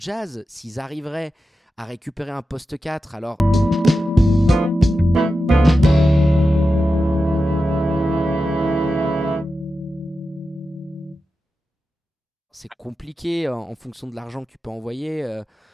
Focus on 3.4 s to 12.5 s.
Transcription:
Already playing: fingered electric bass G1, tine electric piano F3 A3 B3 E4 D5 B5
3.54 closed hi-hat, muted conga
3.71 muted fingered electric bass stroke, snare
3.85 snare, closed hi-hat, high conga
4.16 fingered electric bass G1, tine electric piano F3 A3 B3 E4, kick, open hi-hat, muted conga
4.49 horn section D3 F3 B3 F4, kick, closed hi-hat
4.81 muted fingered electric bass stroke, kick, closed hi-hat, muted conga, low conga
4.99 fingered electric bass F1
5.15 horn section B2 E3 A3 E4, high conga
5.49 fingered electric bass C#2, horn section D3 F3 B3 F4, high conga
5.67 snare
5.79 fingered electric bass D2, horn section C#3 E3 A3 E4, tine electric piano D3 F#3 E4, muted conga
5.84 tine electric piano C#5, kick, crash

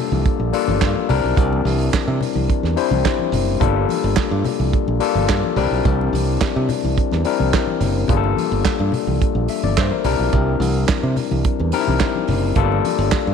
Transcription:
Already playing: tine electric piano G3 A#3 D4 F4 A4
0.12 fingered electric bass C2, high conga
0.26 kick, closed hi-hat, muted conga
0.40 fingered electric bass A#1
0.53 tine electric piano G3 A#3 D4 F4 A4, open hi-hat
0.68 fingered electric bass G1, high conga
0.82 fingered electric bass G2, kick, snare, clap, closed hi-hat
0.95 high conga
1.09 fingered electric bass C2, tine electric piano G3 C4 D4 E4 A#4, open hi-hat, low conga
1.24 fingered electric bass B1
1.37 fingered electric bass C2, kick, closed hi-hat, low conga
1.53 muted conga
1.65 fingered electric bass C2, open hi-hat, high conga
1.93 kick, snare, clap, closed hi-hat, muted conga
2.08 fingered electric bass C3, muted conga
2.21 open hi-hat, low conga
2.35 fingered electric bass C2, high conga
2.49 kick, closed hi-hat, muted conga
2.63 fingered electric bass E2, snare
2.76 tine electric piano G3 C4 D4 E4 C5, open hi-hat
2.91 fingered electric bass C2, high conga
3.05 kick, snare, clap, closed hi-hat
3.19 muted conga, high conga
3.32 fingered electric bass F#1, open hi-hat, low conga
3.60 fingered electric bass G1, tine electric piano G3 A#3 D4 F4 A4, kick, closed hi-hat, muted conga, low conga
3.89 open hi-hat, high conga
4.04 fingered electric bass G1
4.16 kick, snare, clap, closed hi-hat, muted conga
4.31 fingered electric bass G2, muted conga
4.45 open hi-hat, low conga
4.60 fingered electric bass C2, high conga
4.73 kick, closed hi-hat, muted conga
4.88 fingered electric bass A#1, muted conga
5.00 tine electric piano G3 A#3 D4 F4 A4, open hi-hat
5.15 fingered electric bass G1, high conga
5.29 fingered electric bass G2, kick, snare, clap, closed hi-hat
5.44 muted conga, high conga
5.56 fingered electric bass C2, tine electric piano G3 C4 D4 E4 A#4, open hi-hat, low conga
5.71 fingered electric bass B1
5.85 fingered electric bass C2, kick, closed hi-hat, muted conga, low conga
6.01 muted conga
6.13 fingered electric bass C2, open hi-hat, high conga
6.41 kick, snare, clap, closed hi-hat, muted conga
6.56 fingered electric bass C3, muted conga
6.69 open hi-hat, low conga
6.84 fingered electric bass C2, high conga
6.97 kick, closed hi-hat, muted conga
7.11 fingered electric bass E2, snare, muted conga
7.25 tine electric piano G3 C4 D4 E4 A#4, open hi-hat
7.40 fingered electric bass C2, high conga
7.53 kick, snare, clap, closed hi-hat, muted conga
7.67 muted conga, high conga
7.80 fingered electric bass F#1, open hi-hat, low conga
8.08 fingered electric bass G1, tine electric piano G3 A#3 D4 F4 G#4, kick, closed hi-hat, muted conga, low conga
8.17 tine electric piano A4
8.24 muted conga
8.37 open hi-hat, high conga
8.52 fingered electric bass G1
8.65 kick, snare, clap, closed hi-hat, muted conga
8.79 fingered electric bass G2, muted conga
8.92 open hi-hat, low conga
9.07 fingered electric bass C2, high conga
9.21 kick, closed hi-hat, muted conga
9.35 fingered electric bass A#1
9.48 tine electric piano E5, open hi-hat
9.63 fingered electric bass G1, tine electric piano D5, high conga
9.77 fingered electric bass G2, tine electric piano C5, kick, snare, clap
9.91 tine electric piano A#4, muted conga, high conga
10.04 fingered electric bass C2, tine electric piano G3 C4 D4 E4 A#4, open hi-hat, low conga
10.19 fingered electric bass B1
10.33 fingered electric bass C2, kick, closed hi-hat, low conga
10.60 fingered electric bass C2, open hi-hat, high conga
10.88 kick, snare, clap, closed hi-hat, muted conga
11.03 fingered electric bass C3, muted conga
11.16 open hi-hat, low conga
11.31 fingered electric bass C2, high conga
11.45 kick, closed hi-hat, muted conga
11.60 fingered electric bass E2, muted conga
11.72 tine electric piano G3 C4 D4 D#4 A#4, open hi-hat
11.80 tine electric piano E4
11.88 fingered electric bass C2, high conga
12.00 kick, snare, clap, closed hi-hat
12.15 high conga
12.28 fingered electric bass F#1, open hi-hat, low conga
12.56 fingered electric bass G1, tine electric piano G3 A#3 D4 F4 A4, kick, closed hi-hat, low conga
12.72 muted conga
12.85 open hi-hat, high conga
12.99 fingered electric bass G1
13.12 kick, snare, clap, closed hi-hat
13.27 fingered electric bass G2, muted conga

